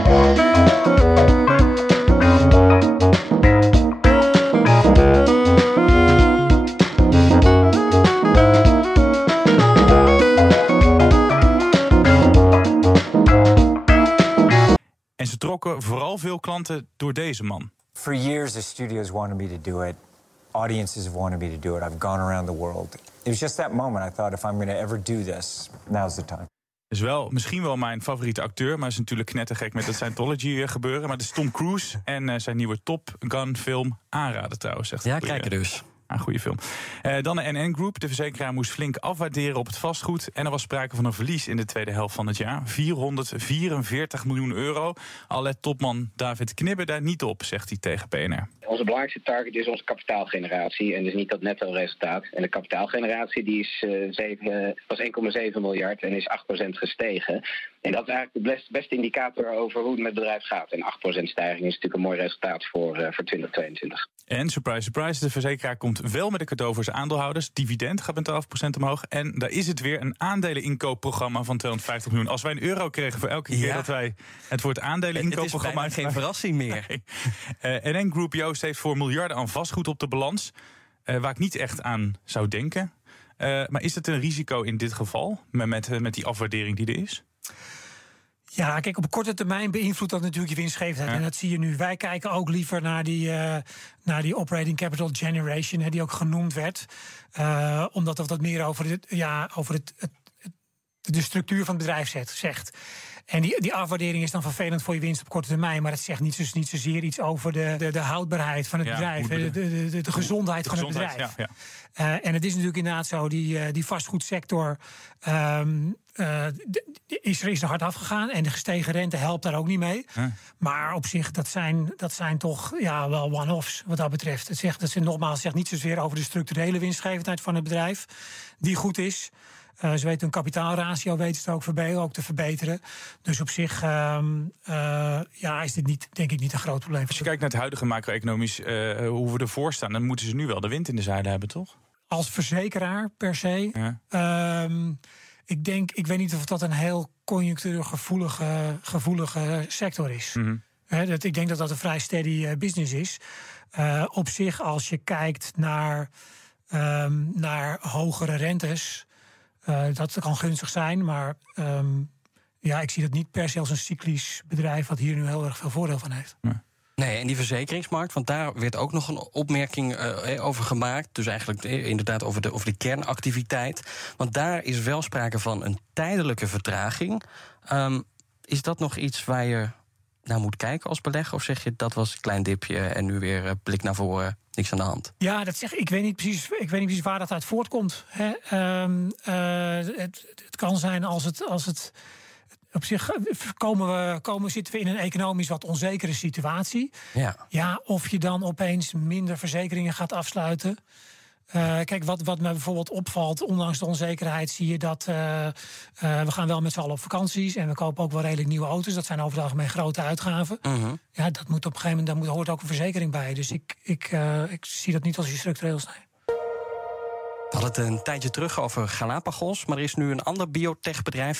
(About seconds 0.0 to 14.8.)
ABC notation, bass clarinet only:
X:1
M:4/4
L:1/16
Q:"Swing 16ths" 1/4=98
K:Gb
V:1 name="Bass clarinet" clef=bass
D,,2 z F,, z2 _F,,2 z6 =F,, F,, | G,,2 z G,, z2 A,,2 z6 B,, =C,, | D,,2 z F,, z2 _F,,2 z6 =F,, F,, | G,,2 z G,, z2 A,,2 z6 B,, =C,, |
D,,2 z F,, z2 _F,,2 z6 =F,, F,, | G,,2 z G,, z2 A,,2 z6 B,, =C,, |]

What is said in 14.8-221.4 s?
En ze trokken vooral veel klanten door deze man. For years, the studios wanted me to do it. Audiences have wanted me to do it. I've gone around the world. It was just that moment. I thought, if I'm going to ever do this, now's the time. is wel, misschien wel mijn favoriete acteur, maar is natuurlijk knettergek met het Scientology eh, gebeuren. Maar het is Tom Cruise en eh, zijn nieuwe Top Gun film aanraden trouwens. Echt Ja, kijken dus. Een goede film. Eh, dan de NN Group. De verzekeraar moest flink afwaarderen op het vastgoed. En er was sprake van een verlies in de tweede helft van het jaar. 444 miljoen euro. Al let topman David Knibbe daar niet op, zegt hij tegen PNR. Onze belangrijkste target is onze kapitaalgeneratie en dus niet dat netto resultaat. En de kapitaalgeneratie die is, eh, zeven- was 1,7 miljard en is 8% gestegen. En dat is eigenlijk de best- beste indicator over hoe het met het bedrijf gaat. En 8% stijging is natuurlijk een mooi resultaat voor, eh, voor 2022. En surprise, surprise, de verzekeraar komt wel met een cadeau voor zijn aandeelhouders. Dividend gaat met 12% omhoog. En daar is het weer een aandeleninkoopprogramma van 250 miljoen. Als wij een euro kregen voor elke keer Ja. dat wij het woord Het is aandeleninkoopprogramma geen verrassing meer. Nee. Eh, NN Group Joost heeft voor miljarden aan vastgoed op de balans. eh, waar ik niet echt aan zou denken. Eh, maar is het een risico in dit geval? Met, met, met die afwaardering die er is? Ja, kijk, op korte termijn beïnvloedt dat natuurlijk je winstgevendheid. Ja. En dat zie je nu. Wij kijken ook liever naar die, eh, naar die operating capital generation, hè, die ook genoemd werd. Eh, omdat dat wat meer over, het, ja, over het, het, de structuur van het bedrijf zegt. En die, die afwaardering is dan vervelend voor je winst op korte termijn. Maar het zegt niet, zo, niet zozeer iets over de, de, de houdbaarheid van het Ja, bedrijf. De, de, de, de gezondheid van gezondheid, het bedrijf. ja. Eh, en het is natuurlijk inderdaad zo, die, eh, die vastgoedsector ehm, eh, is, er, is er hard afgegaan. En de gestegen rente helpt daar ook niet mee. Maar op zich, dat zijn, dat zijn toch ja, wel one-offs wat dat betreft. Het zegt, dat ze nogmaals het zegt niet zozeer over de structurele winstgevendheid van het bedrijf, die goed is. Eh, ze weten hun kapitaalratio weten ze ook, verbe- ook te verbeteren. Dus op zich ehm, eh, ja, is dit niet, denk ik niet een groot probleem. Als je kijkt naar het huidige macro-economisch, eh, hoe we ervoor staan... dan moeten ze nu wel de wind in de zeilen hebben, toch? Als verzekeraar per se. Ja. Ehm, ik denk, ik weet niet of dat een heel conjunctuurgevoelige gevoelige sector is. Mhm. Dat, ik denk dat dat een vrij steady business is. Op zich, als je kijkt naar, ehm, naar hogere rentes, dat kan gunstig zijn. Maar ehm, ja, ik zie dat niet per se als een cyclisch bedrijf wat hier nu heel erg veel voordeel van heeft. Nee, en die verzekeringsmarkt, want daar werd ook nog een opmerking uh, over gemaakt. Dus eigenlijk inderdaad over de, over de kernactiviteit. Want daar is wel sprake van een tijdelijke vertraging. Um, is dat nog iets waar je naar moet kijken als belegger? Of zeg je dat was een klein dipje en nu weer uh, blik naar voren, niks aan de hand? Ja, dat zeg ik. weet niet precies, ik weet niet precies waar dat uit voortkomt. Hè. Um, het, het, kan zijn als het. Als het op zich komen we, komen, zitten we in een economisch wat onzekere situatie. Ja. ja, of je dan opeens minder verzekeringen gaat afsluiten. Uh, kijk, wat, wat me bijvoorbeeld opvalt, ondanks de onzekerheid, zie je dat uh, uh, we gaan wel met z'n allen op vakanties en we kopen ook wel redelijk nieuwe auto's. Dat zijn over het algemeen grote uitgaven. -huh. Ja, dat moet op een gegeven moment, daar moet, hoort ook een verzekering bij. Dus ik, ik, ik zie dat niet als iets structureels. Nee. We hadden het een tijdje terug over Galapagos, maar er is nu een ander biotechbedrijf,